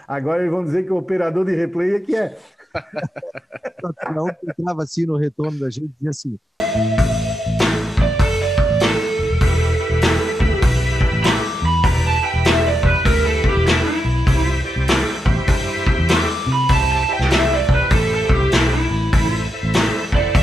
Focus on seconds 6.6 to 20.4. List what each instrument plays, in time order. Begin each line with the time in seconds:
Already playing: lead electric guitar E5
6.75 fingered electric bass A2
6.98 fingered electric bass A1, kick, open hi-hat
7.46 fingered electric bass A1
7.59 snare, open hi-hat
7.97 fingered electric bass A1, kick
8.02 lead electric guitar D5
8.19 fingered electric bass F#1, lead electric guitar A4, kick, open hi-hat
8.42 lead electric guitar D5
8.58 kick
8.69 fingered electric bass A1
8.80 lead electric guitar A4, snare, open hi-hat
9.19 fingered electric bass F#1
9.30 fingered electric bass E1
9.41 fingered electric bass E1, tonewheel organ E4 G4 B4 E5, kick, open hi-hat
9.80 tonewheel organ E4 G4 B4 E5
9.90 fingered electric bass E1
10.02 snare, open hi-hat
10.39 fingered electric bass D2, tonewheel organ E4 G4 B4 E5, kick
10.62 fingered electric bass B1, kick, open hi-hat
11.01 kick
11.12 fingered electric bass A1
11.24 lead electric guitar D6, snare, open hi-hat
11.62 fingered electric bass E2, lead electric guitar B5
11.84 fingered electric bass E1, tonewheel organ E4 G4 B4 D5, lead electric guitar A#5, kick, open hi-hat
12.06 lead electric guitar A5
12.23 tonewheel organ E4 G4 B4 E5, lead electric guitar G5
12.34 fingered electric bass E1
12.45 lead electric guitar E5, snare, open hi-hat
12.67 lead electric guitar D5
12.83 fingered electric bass E1, tonewheel organ E4 G4 B4 E5, lead electric guitar B4, kick
13.05 fingered electric bass D2, lead electric guitar A#4, kick, open hi-hat
13.26 lead electric guitar A4
13.44 kick
13.48 lead electric guitar G4
13.55 fingered electric bass E1
13.66 lead electric guitar E4, snare, open hi-hat
13.87 lead electric guitar E4
14.05 fingered electric bass B1
14.26 fingered electric bass C2, tonewheel organ E4 G4 C5 E5, kick, open hi-hat
14.64 tonewheel organ E4 G4 C5 D5
14.76 fingered electric bass C2
14.88 snare, open hi-hat
15.25 fingered electric bass A1, tonewheel organ E4 G4 C5 E5, kick
15.48 fingered electric bass G2, kick, open hi-hat
15.87 kick
15.98 fingered electric bass E2
16.09 lead electric guitar D6, snare, open hi-hat
16.47 fingered electric bass C3
16.53 lead electric guitar B5
16.69 fingered electric bass C2, tonewheel organ E4 G4 C5 E5, lead electric guitar A5, kick, open hi-hat
16.92 lead electric guitar A5
17.08 tonewheel organ E4 G4 C5 E5
17.13 lead electric guitar G5
17.19 fingered electric bass C2, snare
17.30 lead electric guitar E5, snare, open hi-hat
17.54 lead electric guitar D5
17.69 fingered electric bass C2, tonewheel organ E4 G4 C5 E5, kick
17.74 lead electric guitar B4
17.90 fingered electric bass A1, lead electric guitar A4, kick, open hi-hat
18.15 lead electric guitar A4
18.29 fingered electric bass C2, lead electric guitar G4, kick
18.52 fingered electric bass B1, lead electric guitar E4, snare, open hi-hat
18.74 lead electric guitar E4
18.91 fingered electric bass A1
19.13 fingered electric bass A1, tonewheel organ E4 A4 C5 E5, kick, open hi-hat
19.53 tonewheel organ E4 A4 C5 E5
19.63 fingered electric bass A1
19.74 snare, open hi-hat
20.12 fingered electric bass F#1, tonewheel organ E4 A4 C5 F#5, lead electric guitar D5, kick
20.35 fingered electric bass E2, lead electric guitar E5, kick, open hi-hat